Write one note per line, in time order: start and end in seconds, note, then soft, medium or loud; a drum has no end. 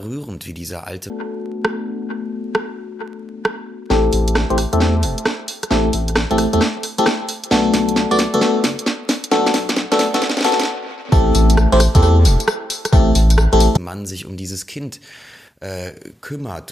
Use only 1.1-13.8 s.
1.10 3.88 A3 medium
1.10 3.88 B3 medium
1.10 3.88 D4 medium
1.10 3.88 F#4 medium
1.10 3.88 A4 medium
1.64 cross-stick loud
2.55 cross-stick loud
3.45 cross-stick loud
3.90 4.09 A1 medium
3.90 4.47 A3 medium
3.90 4.47 C4 medium
3.90 4.47 E4 medium
3.90 4.47 G4 medium
3.90 4.47 A4 medium
3.90 snare soft
4.13 4.44 A1 loud
4.13 open hi-hat loud
4.28 closed hi-hat medium
4.35 cross-stick loud
4.35 snare soft
4.50 4.65 A1 medium
4.50 4.57 A3 medium
4.50 4.57 C4 medium
4.50 4.57 E4 medium
4.50 4.57 G4 medium
4.50 4.57 C5 loud
4.50 closed hi-hat soft
4.58 cross-stick medium
4.58 open hi-hat loud
4.73 5.04 E2 medium
4.73 4.79 A3 medium
4.73 4.79 C4 medium
4.73 4.79 E4 medium
4.73 4.79 G4 medium
4.73 4.79 A4 medium
4.73 closed hi-hat medium
4.80 4.94 A3 medium
4.80 4.94 C4 medium
4.80 4.94 E4 medium
4.80 4.94 G4 medium
4.80 4.94 A4 medium
4.80 snare medium
5.03 5.14 E1 medium
5.03 open hi-hat loud
5.18 closed hi-hat medium
5.25 cross-stick loud
5.25 snare medium
5.48 open hi-hat loud
5.63 cross-stick medium
5.63 closed hi-hat medium
5.70 5.89 A1 loud
5.70 5.89 A3 medium
5.70 5.89 C4 medium
5.70 5.89 E4 medium
5.70 5.89 G4 medium
5.70 5.89 A4 medium
5.70 snare medium
5.93 6.25 A1 loud
5.93 open hi-hat loud
6.08 closed hi-hat medium
6.16 cross-stick loud
6.16 snare medium
6.31 6.46 A1 medium
6.31 6.45 A3 medium
6.31 6.45 C4 medium
6.31 6.45 E4 medium
6.31 6.45 G4 medium
6.31 6.45 A4 medium
6.31 closed hi-hat soft
6.38 cross-stick medium
6.38 open hi-hat loud
6.53 6.59 E2 medium
6.53 6.60 A3 medium
6.53 6.60 C4 medium
6.53 6.60 E4 medium
6.53 6.60 G4 medium
6.53 6.60 A4 medium
6.53 closed hi-hat medium
6.61 cross-stick medium
6.61 snare medium
6.83 open hi-hat loud
6.98 7.05 A3 medium
6.98 7.05 C4 medium
6.98 7.05 E4 medium
6.98 7.05 G4 medium
6.98 7.05 A4 loud
6.98 closed hi-hat medium
7.06 cross-stick loud
7.06 snare medium
7.29 open hi-hat loud
7.44 closed hi-hat medium
7.51 7.70 B1 loud
7.51 8.08 A3 medium
7.51 8.08 B3 medium
7.51 8.08 D4 medium
7.51 8.08 F#4 medium
7.51 8.08 A4 loud
7.51 snare medium
7.74 8.05 B1 loud
7.74 snare medium
7.74 open hi-hat loud
7.89 closed hi-hat medium
7.96 snare medium
8.11 8.26 B1 medium
8.11 8.18 A3 medium
8.11 8.18 B3 medium
8.11 8.18 D4 medium
8.11 8.18 F#4 medium
8.11 8.18 D5 loud
8.11 closed hi-hat soft
8.19 snare medium
8.19 open hi-hat loud
8.34 8.39 F#1 medium
8.34 8.39 A3 medium
8.34 8.39 B3 medium
8.34 8.39 D4 medium
8.34 8.39 F#4 medium
8.34 8.40 A4 loud
8.34 closed hi-hat medium
8.41 8.55 A3 medium
8.41 8.55 B3 medium
8.41 8.55 D4 medium
8.41 8.55 F#4 medium
8.41 8.55 A4 medium
8.41 snare medium
8.64 8.75 F#1 medium
8.64 snare medium
8.64 open hi-hat loud
8.79 closed hi-hat medium
8.86 snare medium
9.09 snare medium
9.09 open hi-hat loud
9.24 closed hi-hat medium
9.31 9.50 B1 loud
9.31 9.50 A3 medium
9.31 9.50 B3 medium
9.31 9.50 D4 medium
9.31 9.50 F#4 medium
9.31 9.50 A4 loud
9.31 snare medium
9.46 snare medium
9.54 9.86 B1 loud
9.54 snare medium
9.54 open hi-hat loud
9.69 snare medium
9.69 closed hi-hat medium
9.77 snare medium
9.92 10.07 B1 medium
9.92 10.06 A3 medium
9.92 10.06 B3 medium
9.92 10.06 D4 medium
9.92 10.06 F#4 medium
9.92 10.06 A4 medium
9.92 snare medium
9.92 closed hi-hat soft
9.99 snare loud
9.99 open hi-hat loud
10.14 10.20 F#1 medium
10.14 10.21 A3 medium
10.14 10.21 B3 medium
10.14 10.21 D4 medium
10.14 10.21 F#4 medium
10.14 10.21 A4 medium
10.14 snare medium
10.14 closed hi-hat medium
10.22 snare loud
10.29 snare medium
10.37 snare medium
10.41 10.58 A3 medium
10.41 10.58 B3 medium
10.41 10.58 D4 medium
10.41 10.58 F#4 medium
10.41 10.58 A4 loud
10.41 snare medium
10.44 snare loud
10.44 open hi-hat loud
10.52 snare medium
10.59 snare medium
10.59 closed hi-hat medium
10.63 snare medium
11.12 11.31 A1 loud
11.12 11.69 A3 medium
11.12 11.69 C4 medium
11.12 11.69 E4 medium
11.12 11.69 G4 medium
11.12 11.69 A4 loud
11.12 kick loud
11.12 tambourine soft
11.35 11.66 A1 loud
11.35 open hi-hat loud
11.35 tambourine medium
11.50 closed hi-hat medium
11.50 tambourine soft
11.57 cross-stick loud
11.57 tambourine soft
11.72 11.87 A1 medium
11.72 11.79 A3 loud
11.72 11.79 C4 medium
11.72 11.79 E4 medium
11.72 11.79 G4 medium
11.72 11.79 C5 loud
11.72 closed hi-hat soft
11.80 cross-stick medium
11.80 open hi-hat loud
11.80 tambourine medium
11.95 12.26 E2 medium
11.95 12.00 A3 medium
11.95 12.00 C4 medium
11.95 12.00 E4 medium
11.95 12.00 G4 medium
11.95 12.00 A4 loud
11.95 kick loud
11.95 closed hi-hat medium
11.95 tambourine soft
12.02 12.16 A3 medium
12.02 12.16 C4 medium
12.02 12.16 E4 medium
12.02 12.16 G4 medium
12.02 12.16 A4 medium
12.02 tambourine soft
12.25 12.36 E1 loud
12.25 open hi-hat loud
12.25 tambourine medium
12.40 closed hi-hat medium
12.40 tambourine soft
12.48 cross-stick loud
12.48 tambourine soft
12.70 open hi-hat loud
12.70 tambourine medium
12.85 cross-stick medium
12.85 closed hi-hat medium
12.85 tambourine soft
12.93 13.11 A1 loud
12.93 13.11 A3 medium
12.93 13.11 C4 medium
12.93 13.11 E4 medium
12.93 13.11 G4 medium
12.93 13.11 A4 loud
12.93 kick loud
12.93 tambourine soft
13.15 13.47 A1 loud
13.15 open hi-hat loud
13.15 tambourine medium
13.30 closed hi-hat medium
13.30 tambourine soft
13.38 cross-stick loud
13.38 tambourine soft
13.53 13.68 A1 medium
13.53 13.67 A3 medium
13.53 13.67 C4 medium
13.53 13.67 E4 medium
13.53 13.67 G4 medium
13.53 13.67 A4 medium
13.53 closed hi-hat soft
13.60 open hi-hat loud
13.60 tambourine medium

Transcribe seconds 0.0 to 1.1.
rührend, wie dieser alte